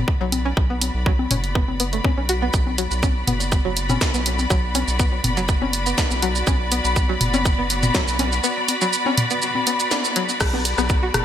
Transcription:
0.00 11.24 B3 medium
0.00 11.24 F#4 medium
0.00 11.24 D5 medium
0.00 11.24 B5 medium
0.08 kick loud
0.21 0.53 B1 medium
0.21 0.25 F#3 loud
0.32 open hi-hat medium
0.32 high conga medium
0.45 0.50 C#4 medium
0.57 0.91 B1 loud
0.57 kick loud
0.70 0.77 B3 medium
0.81 open hi-hat medium
0.81 high conga soft
0.95 1.27 B1 loud
1.06 1.11 F#3 loud
1.06 kick loud
1.19 high conga medium
1.31 1.64 F#1 medium
1.31 1.36 C#4 medium
1.31 mid tom medium
1.31 open hi-hat medium
1.44 open hi-hat soft
1.55 1.63 B3 medium
1.55 kick loud
1.68 2.01 F#1 medium
1.68 high conga soft
1.80 1.85 B3 medium
1.80 open hi-hat medium
1.93 1.97 A3 medium
1.93 open hi-hat soft
2.04 2.10 C#4 medium
2.04 kick loud
2.04 high conga medium
2.17 2.50 B1 medium
2.17 2.20 C#4 medium
2.29 2.34 F#4 loud
2.29 open hi-hat medium
2.42 2.45 B3 loud
2.54 2.87 B1 loud
2.54 kick loud
2.54 shaker soft
2.67 high conga soft
2.78 2.83 F#3 loud
2.78 open hi-hat medium
2.78 shaker soft
2.91 3.24 B1 medium
2.91 shaker soft
3.03 3.08 C#4 medium
3.03 kick loud
3.03 high conga medium
3.03 shaker soft
3.27 3.61 F#1 medium
3.27 3.35 B3 medium
3.27 mid tom medium
3.27 open hi-hat medium
3.40 open hi-hat soft
3.40 shaker soft
3.52 kick loud
3.52 high conga soft
3.52 shaker medium
3.65 3.98 F#1 medium
3.65 3.70 F#3 loud
3.77 open hi-hat medium
3.77 shaker soft
3.90 3.94 C#4 medium
3.90 mid tom medium
3.90 open hi-hat soft
3.90 high conga medium
3.90 shaker soft
4.01 kick loud
4.01 snare loud
4.01 shaker medium
4.14 4.47 B1 medium
4.14 4.21 B3 medium
4.14 shaker soft
4.26 open hi-hat medium
4.39 high conga soft
4.39 shaker soft
4.50 4.84 B1 loud
4.50 4.55 F#3 loud
4.50 kick loud
4.50 shaker medium
4.75 4.80 C#4 medium
4.75 open hi-hat medium
4.75 high conga medium
4.75 shaker soft
4.88 5.21 B1 loud
4.88 shaker soft
5.00 5.07 B3 medium
5.00 kick loud
5.00 shaker medium
5.24 5.58 F#1 medium
5.24 mid tom medium
5.24 open hi-hat medium
5.24 high conga soft
5.37 5.42 F#3 loud
5.37 open hi-hat soft
5.37 shaker soft
5.49 kick loud
5.49 shaker soft
5.62 5.94 F#1 medium
5.62 5.66 C#4 medium
5.62 high conga medium
5.73 open hi-hat medium
5.73 shaker soft
5.86 5.93 B3 medium
5.86 open hi-hat soft
5.86 shaker soft
5.98 kick loud
5.98 snare loud
5.98 shaker medium
6.11 6.44 B1 medium
6.11 high conga soft
6.11 shaker soft
6.22 6.28 F#3 loud
6.22 open hi-hat medium
6.36 shaker soft
6.47 6.81 B1 loud
6.47 6.52 C#4 medium
6.47 kick loud
6.47 high conga medium
6.47 shaker medium
6.72 6.79 B3 medium
6.72 open hi-hat medium
6.72 shaker soft
6.85 7.17 B1 medium
6.85 shaker soft
6.96 kick loud
6.96 high conga soft
6.96 shaker medium
7.09 7.14 F#3 loud
7.21 7.55 F#1 medium
7.21 mid tom medium
7.21 open hi-hat medium
7.34 7.38 C#4 medium
7.34 open hi-hat soft
7.34 high conga medium
7.34 shaker soft
7.45 kick loud
7.45 shaker medium
7.59 7.91 F#1 medium
7.59 7.65 B3 medium
7.70 open hi-hat medium
7.70 shaker soft
7.83 mid tom medium
7.83 open hi-hat soft
7.83 high conga soft
7.83 shaker soft
7.95 8.00 F#3 loud
7.95 kick loud
7.95 snare loud
7.95 shaker medium
8.08 8.40 B1 medium
8.08 shaker soft
8.19 8.24 C#4 medium
8.19 open hi-hat medium
8.19 high conga medium
8.32 shaker soft
8.44 8.51 B3 medium
8.44 shaker medium
8.68 open hi-hat medium
8.68 high conga soft
8.68 shaker soft
8.81 8.86 F#3 loud
8.81 shaker soft
8.93 shaker medium
9.06 9.11 C#4 medium
9.06 high conga medium
9.18 mid tom medium
9.18 open hi-hat medium
9.31 9.37 B3 medium
9.31 open hi-hat soft
9.31 shaker soft
9.42 shaker medium
9.55 high conga soft
9.67 9.72 B3 medium
9.67 open hi-hat medium
9.67 shaker soft
9.80 open hi-hat soft
9.80 shaker soft
9.91 9.96 D4 medium
9.91 snare loud
9.91 high conga medium
9.91 shaker medium
10.04 shaker soft
10.16 10.24 F#3 loud
10.16 open hi-hat medium
10.29 shaker soft
10.41 10.74 B1 loud
10.41 kick loud
10.41 cross-stick medium
10.41 crash loud
10.41 shaker medium
10.54 10.60 B3 medium
10.54 high conga medium
10.65 open hi-hat medium
10.65 shaker soft
10.78 11.11 B1 medium
10.78 10.81 B3 loud
10.78 cross-stick soft
10.78 shaker soft
10.90 kick loud
10.90 shaker medium
11.03 11.07 F#4 medium
11.14 11.24 F#1 medium
11.14 cross-stick medium
11.14 mid tom loud
11.14 open hi-hat medium

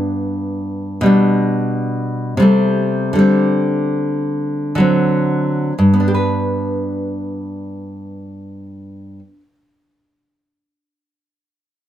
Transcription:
0.00 1.01 G2 medium
0.00 1.02 B3 medium
0.00 1.03 D4 medium
1.01 2.37 B2 medium
1.01 2.39 G3 medium
1.06 2.41 D4 medium
2.37 3.13 C3 medium
2.37 3.13 G3 medium
2.42 3.15 A3 soft
3.13 4.74 D3 medium
3.13 4.78 G3 soft
3.19 4.79 C4 medium
4.75 5.72 D3 medium
4.75 5.73 F#3 soft
4.80 5.74 C4 soft
5.79 9.19 G2 soft
5.93 9.34 B3 soft
6.00 9.40 D4 soft
6.08 6.14 G4 soft
6.14 9.55 B4 soft

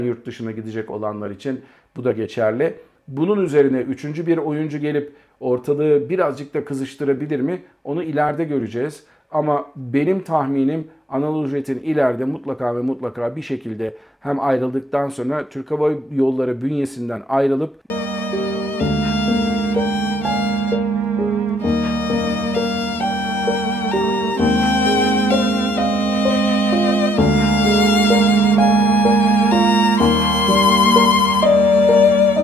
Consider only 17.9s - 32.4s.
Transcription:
17.90 18.76 D#2 soft
17.90 18.77 G3 soft
17.90 18.77 A#3 soft
17.90 18.82 A#3 soft
17.90 18.82 A#4 soft
17.90 18.81 D#5 medium
17.90 18.13 G5 soft
18.33 18.80 G4 soft
18.79 21.60 D2 soft
18.79 20.21 G#3 soft
18.79 20.21 A#3 soft
18.79 19.75 F5 medium
19.28 20.05 A#3 soft
19.76 20.52 A#4 soft
19.76 20.23 G5 medium
20.23 21.61 G#3 soft
20.23 21.61 A#3 soft
20.23 20.70 F5 medium
20.23 20.99 G#5 soft
20.72 21.46 A#4 soft
21.19 21.64 G#4 soft
21.62 24.35 D#2 soft
21.62 22.98 G3 soft
21.62 22.98 A#3 soft
21.62 22.56 D#5 medium
22.10 22.83 A#3 soft
22.54 23.29 A#4 soft
22.54 23.01 F5 medium
23.00 24.37 G3 soft
23.00 24.36 A#3 soft
23.00 23.93 G5 medium
23.00 23.74 G5 soft
23.47 24.21 A#4 soft
23.91 24.40 G4 soft
23.91 24.39 A#5 medium
24.39 27.13 D#2 medium
24.39 25.74 G#3 medium
24.39 25.75 C4 medium
24.39 25.32 G5 medium
24.86 25.59 G#3 soft
25.31 26.06 C5 soft
25.31 25.79 F5 medium
25.77 27.14 G#3 medium
25.77 27.15 C4 medium
25.77 27.19 D#5 medium
25.77 26.53 F5 soft
26.25 27.00 C5 soft
26.72 27.18 F4 soft
27.17 29.96 D2 medium
27.17 30.02 G#3 medium
27.17 32.43 A#3 medium
27.17 28.58 F5 loud
27.65 28.40 G#3 soft
28.10 28.86 A#4 medium
28.58 29.33 F5 medium
28.58 29.53 G#5 medium
29.05 29.80 A#4 soft
29.51 30.00 F4 medium
29.51 29.99 A#5 medium
29.99 32.43 D#2 medium
29.99 32.43 G3 medium
29.99 31.44 C6 loud
30.48 31.23 G3 medium
30.96 31.70 A#4 medium
31.42 32.43 D5 loud
31.42 32.17 D#5 medium
31.89 32.43 A#4 soft
32.36 32.43 D#4 medium

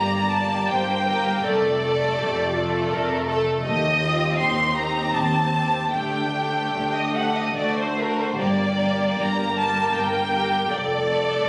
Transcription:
0.00 0.61 G1 soft
0.00 0.60 G2 soft
0.00 0.29 A#3 soft
0.00 0.30 G4 soft
0.00 0.66 D5 soft
0.00 0.30 A#5 medium
0.30 1.06 A#3 soft
0.30 1.06 G4 soft
0.30 0.69 A5 medium
0.69 1.37 G1 soft
0.69 1.37 G2 soft
0.69 1.08 C5 soft
0.69 1.45 G5 medium
1.07 1.44 A#3 soft
1.07 1.45 G4 soft
1.07 1.45 A#4 soft
1.44 2.10 F1 soft
1.44 2.09 F2 medium
1.44 1.80 A3 soft
1.44 2.18 A4 medium
1.44 1.80 A4 soft
1.44 3.28 D5 medium
1.81 2.53 A3 soft
1.81 2.53 A4 soft
2.17 2.84 F1 medium
2.17 2.84 F2 medium
2.17 2.54 G4 medium
2.54 3.27 A3 soft
2.54 2.92 F4 soft
2.54 3.26 A4 soft
2.92 3.58 F1 medium
2.92 3.57 F2 medium
2.92 3.29 A#4 medium
3.27 3.65 A3 soft
3.27 3.65 A4 soft
3.27 3.64 A4 soft
3.64 4.30 D#2 medium
3.64 4.31 D#2 medium
3.64 4.02 G4 medium
3.64 4.34 D#5 medium
4.03 4.75 C4 soft
4.03 4.40 F4 soft
4.03 4.75 G4 soft
4.39 5.06 D#2 soft
4.39 5.16 D#4 soft
4.39 4.77 C6 medium
4.76 5.51 C4 soft
4.76 5.51 G4 soft
4.76 5.14 A#5 medium
5.14 5.83 D#2 soft
5.14 5.94 C4 soft
5.14 5.93 A5 medium
5.52 5.92 C4 soft
5.52 5.91 G4 soft
5.92 6.65 D2 soft
5.92 6.31 A3 soft
5.92 7.94 D4 soft
5.92 6.32 G4 soft
5.92 6.92 G5 medium
6.32 7.13 A3 soft
6.32 7.13 G4 soft
6.74 7.46 D2 soft
6.74 7.47 D2 soft
6.95 7.15 D#5 soft
7.14 7.54 A3 soft
7.14 7.55 G4 soft
7.14 7.35 F#5 soft
7.36 7.56 D#5 soft
7.54 8.29 D2 soft
7.54 7.94 A3 soft
7.54 7.94 F#4 soft
7.54 7.77 D5 soft
7.80 7.99 C5 soft
7.95 8.37 A3 soft
7.95 8.37 F#4 soft
8.01 8.20 A#4 soft
8.20 8.40 C5 soft
8.37 9.09 G1 soft
8.37 9.09 G2 soft
8.37 8.76 A#3 soft
8.37 8.75 G4 soft
8.37 9.18 D5 medium
8.77 9.55 A#3 soft
8.77 9.55 G4 soft
9.17 9.86 G1 soft
9.17 9.86 G2 soft
9.17 10.65 A#4 soft
9.17 9.58 A#5 medium
9.56 10.30 A#3 soft
9.56 10.30 G4 soft
9.56 9.95 A5 medium
9.95 10.60 G1 soft
9.95 10.60 G2 soft
9.95 10.70 G5 medium
10.32 10.68 A#3 soft
10.32 10.69 G4 soft
10.69 11.34 F1 soft
10.69 11.34 F2 soft
10.69 11.43 A4 soft
10.69 11.49 D5 medium
11.07 11.49 A3 soft
11.07 11.49 A4 soft
11.42 11.49 F1 soft
11.42 11.49 F2 soft
11.42 11.49 A#4 medium

